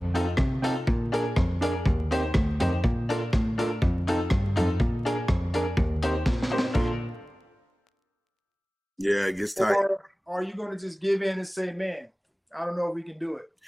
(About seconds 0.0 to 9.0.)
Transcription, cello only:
0, 0, Header, 1, 2, 480
1, 0, Start_track
1, 0, Key_signature, -2, "major"
1, 0, Tempo, 489396
1, 856, Time_signature, 4, 2, 24, 8
1, 8800, End_track
2, 0, Start_track
2, 0, Title_t, "Cello"
2, 0, Program_c, 0, 42
2, 0, Note_on_c, 0, 41, 116
2, 304, Note_off_c, 0, 41, 0
2, 377, Note_on_c, 0, 48, 103
2, 785, Note_off_c, 0, 48, 0
2, 859, Note_on_c, 0, 46, 114
2, 1267, Note_off_c, 0, 46, 0
2, 1338, Note_on_c, 0, 41, 98
2, 1815, Note_off_c, 0, 41, 0
2, 1821, Note_on_c, 0, 39, 101
2, 2229, Note_off_c, 0, 39, 0
2, 2303, Note_on_c, 0, 38, 96
2, 2554, Note_off_c, 0, 38, 0
2, 2560, Note_on_c, 0, 41, 93
2, 2750, Note_off_c, 0, 41, 0
2, 2785, Note_on_c, 0, 46, 121
2, 3192, Note_off_c, 0, 46, 0
2, 3269, Note_on_c, 0, 45, 102
2, 3674, Note_off_c, 0, 45, 0
2, 3747, Note_on_c, 0, 41, 106
2, 4153, Note_off_c, 0, 41, 0
2, 4229, Note_on_c, 0, 43, 91
2, 4443, Note_off_c, 0, 43, 0
2, 4483, Note_on_c, 0, 41, 88
2, 4672, Note_off_c, 0, 41, 0
2, 4707, Note_on_c, 0, 46, 109
2, 5113, Note_off_c, 0, 46, 0
2, 5185, Note_on_c, 0, 41, 96
2, 5591, Note_off_c, 0, 41, 0
2, 5664, Note_on_c, 0, 39, 113
2, 6071, Note_off_c, 0, 39, 0
2, 6140, Note_on_c, 0, 46, 94
2, 6548, Note_off_c, 0, 46, 0
2, 6620, Note_on_c, 0, 46, 101
2, 6857, Note_off_c, 0, 46, 0
2, 8800, End_track
0, 0, End_of_file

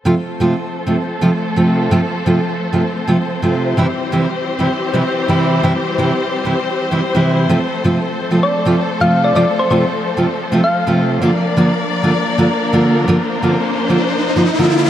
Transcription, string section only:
0, 0, Header, 1, 2, 480
1, 0, Start_track
1, 0, Key_signature, -1, "major"
1, 0, Tempo, 465116
1, 60, Time_signature, 4, 2, 24, 8
1, 15366, End_track
2, 0, Start_track
2, 0, Title_t, "String section"
2, 0, Program_c, 0, 48
2, 58, Note_on_c, 0, 57, 70
2, 59, Note_on_c, 0, 53, 74
2, 59, Note_on_c, 0, 72, 82
2, 60, Note_on_c, 0, 60, 70
2, 60, Note_on_c, 0, 69, 70
2, 3861, Note_off_c, 0, 53, 0
2, 3861, Note_off_c, 0, 57, 0
2, 3862, Note_off_c, 0, 69, 0
2, 3900, Note_on_c, 0, 55, 72
2, 3900, Note_on_c, 0, 67, 72
2, 3901, Note_on_c, 0, 52, 78
2, 7701, Note_off_c, 0, 55, 0
2, 7702, Note_off_c, 0, 52, 0
2, 7702, Note_off_c, 0, 67, 0
2, 7741, Note_on_c, 0, 53, 76
2, 7741, Note_on_c, 0, 69, 72
2, 7742, Note_on_c, 0, 57, 71
2, 11538, Note_off_c, 0, 72, 0
2, 11539, Note_off_c, 0, 60, 0
2, 11542, Note_off_c, 0, 69, 0
2, 11543, Note_off_c, 0, 57, 0
2, 11580, Note_on_c, 0, 58, 73
2, 11581, Note_on_c, 0, 62, 75
2, 11581, Note_on_c, 0, 70, 72
2, 11581, Note_on_c, 0, 74, 85
2, 13481, Note_off_c, 0, 74, 0
2, 13501, Note_on_c, 0, 72, 85
2, 15366, Note_off_c, 0, 53, 0
2, 15366, Note_off_c, 0, 58, 0
2, 15366, Note_off_c, 0, 62, 0
2, 15366, Note_off_c, 0, 70, 0
2, 15366, Note_off_c, 0, 72, 0
2, 15366, End_track
0, 0, End_of_file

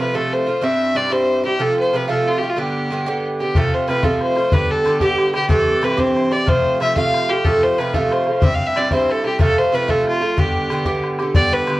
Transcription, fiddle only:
0, 0, Header, 1, 2, 480
1, 0, Start_track
1, 0, Tempo, 325027
1, 917, Time_signature, 6, 3, 24, 8
1, 17425, End_track
2, 0, Start_track
2, 0, Title_t, "Fiddle"
2, 0, Program_c, 0, 110
2, 1, Note_on_c, 0, 71, 81
2, 222, Note_on_c, 0, 69, 94
2, 244, Note_off_c, 0, 71, 0
2, 494, Note_on_c, 0, 72, 80
2, 516, Note_off_c, 0, 69, 0
2, 947, Note_on_c, 0, 76, 85
2, 969, Note_off_c, 0, 72, 0
2, 1424, Note_on_c, 0, 74, 88
2, 1446, Note_off_c, 0, 76, 0
2, 1662, Note_on_c, 0, 72, 84
2, 1684, Note_off_c, 0, 74, 0
2, 2140, Note_off_c, 0, 72, 0
2, 2149, Note_on_c, 0, 67, 80
2, 2379, Note_on_c, 0, 69, 90
2, 2401, Note_off_c, 0, 67, 0
2, 2637, Note_off_c, 0, 69, 0
2, 2652, Note_on_c, 0, 72, 76
2, 2890, Note_on_c, 0, 71, 77
2, 2912, Note_off_c, 0, 72, 0
2, 3089, Note_off_c, 0, 71, 0
2, 3098, Note_on_c, 0, 69, 76
2, 3367, Note_on_c, 0, 65, 78
2, 3389, Note_off_c, 0, 69, 0
2, 3520, Note_on_c, 0, 67, 65
2, 3542, Note_off_c, 0, 65, 0
2, 3691, Note_on_c, 0, 65, 77
2, 3713, Note_off_c, 0, 67, 0
2, 3826, Note_on_c, 0, 67, 72
2, 3848, Note_off_c, 0, 65, 0
2, 4800, Note_off_c, 0, 67, 0
2, 5016, Note_on_c, 0, 67, 70
2, 5272, Note_on_c, 0, 69, 84
2, 5294, Note_off_c, 0, 67, 0
2, 5522, Note_on_c, 0, 72, 75
2, 5544, Note_off_c, 0, 69, 0
2, 5735, Note_off_c, 0, 72, 0
2, 5744, Note_on_c, 0, 71, 76
2, 5969, Note_on_c, 0, 69, 76
2, 5991, Note_off_c, 0, 71, 0
2, 6232, Note_off_c, 0, 69, 0
2, 6238, Note_on_c, 0, 72, 88
2, 6696, Note_on_c, 0, 71, 88
2, 6719, Note_off_c, 0, 72, 0
2, 6954, Note_on_c, 0, 69, 81
2, 6976, Note_off_c, 0, 71, 0
2, 7393, Note_off_c, 0, 69, 0
2, 7402, Note_on_c, 0, 67, 85
2, 7859, Note_off_c, 0, 67, 0
2, 7899, Note_on_c, 0, 67, 85
2, 8106, Note_off_c, 0, 67, 0
2, 8120, Note_on_c, 0, 69, 89
2, 8626, Note_on_c, 0, 71, 88
2, 8649, Note_off_c, 0, 69, 0
2, 8851, Note_on_c, 0, 72, 83
2, 8873, Note_off_c, 0, 71, 0
2, 9335, Note_on_c, 0, 74, 92
2, 9357, Note_off_c, 0, 72, 0
2, 9573, Note_on_c, 0, 72, 93
2, 9595, Note_off_c, 0, 74, 0
2, 10051, Note_off_c, 0, 72, 0
2, 10059, Note_on_c, 0, 76, 87
2, 10266, Note_off_c, 0, 76, 0
2, 10289, Note_on_c, 0, 77, 95
2, 10764, Note_on_c, 0, 67, 83
2, 10786, Note_off_c, 0, 77, 0
2, 10995, Note_on_c, 0, 69, 98
2, 11018, Note_off_c, 0, 67, 0
2, 11266, Note_on_c, 0, 72, 82
2, 11288, Note_off_c, 0, 69, 0
2, 11497, Note_on_c, 0, 71, 78
2, 11519, Note_off_c, 0, 72, 0
2, 11728, Note_on_c, 0, 69, 82
2, 11750, Note_off_c, 0, 71, 0
2, 11996, Note_on_c, 0, 72, 84
2, 12018, Note_off_c, 0, 69, 0
2, 12452, Note_on_c, 0, 76, 97
2, 12474, Note_off_c, 0, 72, 0
2, 12616, Note_on_c, 0, 77, 89
2, 12638, Note_off_c, 0, 76, 0
2, 12792, Note_on_c, 0, 76, 100
2, 12814, Note_off_c, 0, 77, 0
2, 12948, Note_on_c, 0, 74, 91
2, 12970, Note_off_c, 0, 76, 0
2, 13166, Note_off_c, 0, 74, 0
2, 13183, Note_on_c, 0, 72, 73
2, 13453, Note_on_c, 0, 69, 80
2, 13475, Note_off_c, 0, 72, 0
2, 13665, Note_off_c, 0, 69, 0
2, 13674, Note_on_c, 0, 67, 75
2, 13874, Note_off_c, 0, 67, 0
2, 13902, Note_on_c, 0, 69, 98
2, 14155, Note_on_c, 0, 72, 83
2, 14177, Note_off_c, 0, 69, 0
2, 14388, Note_on_c, 0, 71, 83
2, 14410, Note_off_c, 0, 72, 0
2, 14625, Note_on_c, 0, 69, 77
2, 14647, Note_off_c, 0, 71, 0
2, 14879, Note_off_c, 0, 69, 0
2, 14889, Note_on_c, 0, 65, 87
2, 15341, Note_on_c, 0, 67, 76
2, 15364, Note_off_c, 0, 65, 0
2, 16318, Note_off_c, 0, 67, 0
2, 16766, Note_on_c, 0, 74, 93
2, 17028, Note_on_c, 0, 71, 83
2, 17051, Note_off_c, 0, 74, 0
2, 17425, Note_off_c, 0, 71, 0
2, 17425, End_track
0, 0, End_of_file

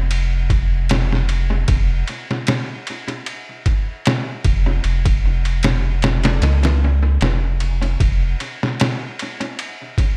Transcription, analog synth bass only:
0, 0, Header, 1, 2, 480
1, 0, Start_track
1, 0, Tempo, 789474
1, 1025, Time_signature, 4, 2, 24, 8
1, 6180, End_track
2, 0, Start_track
2, 0, Title_t, "Analog synth bass"
2, 0, Program_c, 0, 38
2, 0, Note_on_c, 0, 29, 73
2, 1005, Note_off_c, 0, 29, 0
2, 1024, Note_on_c, 0, 29, 86
2, 1238, Note_off_c, 0, 29, 0
2, 2705, Note_on_c, 0, 29, 93
2, 2919, Note_off_c, 0, 29, 0
2, 2946, Note_on_c, 0, 29, 81
2, 3159, Note_off_c, 0, 29, 0
2, 3185, Note_on_c, 0, 29, 70
2, 3901, Note_off_c, 0, 29, 0
2, 3905, Note_on_c, 0, 37, 72
2, 4364, Note_off_c, 0, 37, 0
2, 4385, Note_on_c, 0, 29, 69
2, 4844, Note_off_c, 0, 29, 0
2, 4865, Note_on_c, 0, 29, 84
2, 5079, Note_off_c, 0, 29, 0
2, 6180, End_track
0, 0, End_of_file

